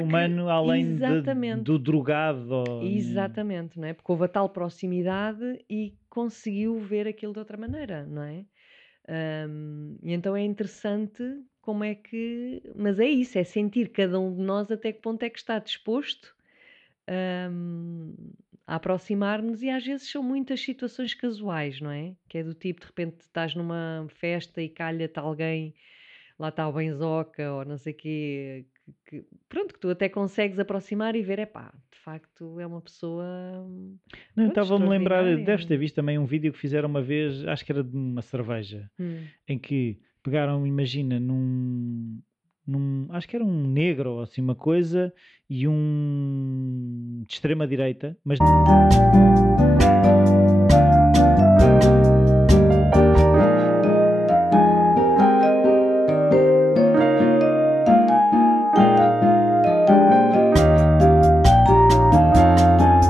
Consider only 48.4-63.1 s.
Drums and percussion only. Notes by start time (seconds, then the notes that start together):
48.46 closed hi-hat
48.68 closed hi-hat
48.90 kick, cross-stick, closed hi-hat
49.13 closed hi-hat
49.36 closed hi-hat
49.58 closed hi-hat
49.80 kick, cross-stick, closed hi-hat
50.03 closed hi-hat
50.26 closed hi-hat
50.48 closed hi-hat
50.70 kick, cross-stick, closed hi-hat
50.92 closed hi-hat
51.14 cross-stick, closed hi-hat
51.36 closed hi-hat
51.59 kick, closed hi-hat
51.81 cross-stick, closed hi-hat
52.04 closed hi-hat
52.27 closed hi-hat
52.49 kick, cross-stick, closed hi-hat
52.72 closed hi-hat
52.94 closed hi-hat
53.16 kick, closed hi-hat
60.56 kick, cross-stick, closed hi-hat
60.78 closed hi-hat
61.00 closed hi-hat
61.23 kick, closed hi-hat
61.45 kick, cross-stick, closed hi-hat
61.67 closed hi-hat
61.90 cross-stick, closed hi-hat
62.12 kick, closed hi-hat
62.34 kick, closed hi-hat
62.57 cross-stick, closed hi-hat
62.79 closed hi-hat
63.02 kick, closed hi-hat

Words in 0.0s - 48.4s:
humano além de- do drogado. Exatamente, não é? Porque houve a tal proximidade e conseguiu ver aquilo de outra maneira, não é? Ahm, e então é interessante como é que. Mas é isso, é sentir cada um de nós até que ponto é que está disposto ahm, a aproximar-nos, e às vezes são muitas situações casuais, não é? Que é do tipo, de repente estás numa festa e calha-te alguém, lá está o benzoca ou não sei o quê, que, pronto, que tu até consegues aproximar e ver, é pá, de facto é uma pessoa. Não, estava-me a lembrar, deves ter visto também um vídeo que fizeram uma vez, acho que era de uma cerveja, Hum, em que pegaram, imagina, num, num acho que era um negro ou assim uma coisa, e um de extrema direita, mas